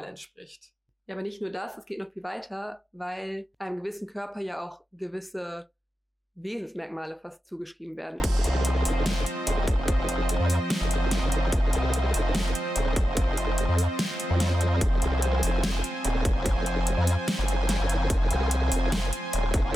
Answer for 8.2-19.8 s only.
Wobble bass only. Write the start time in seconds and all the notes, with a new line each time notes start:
8.24 F1
8.44 C2
8.85 F1
9.47 D#1
9.68 F1
9.78 F#1
9.98 F1
10.39 F2
10.81 F#1
11.22 F#1
11.52 F1
11.73 C2
12.14 F1
12.76 D#1
12.96 F1
13.07 F#1
13.27 F1
13.68 F2
14.30 F2
14.81 F1
15.02 C2
15.43 F1
16.05 D#1
16.25 F1
16.35 F#1
16.56 F1
16.97 F2
17.38 F#1
17.79 F#1
18.10 F1
18.31 C2
18.72 F1
19.33 D#1
19.54 F1
19.64 F#1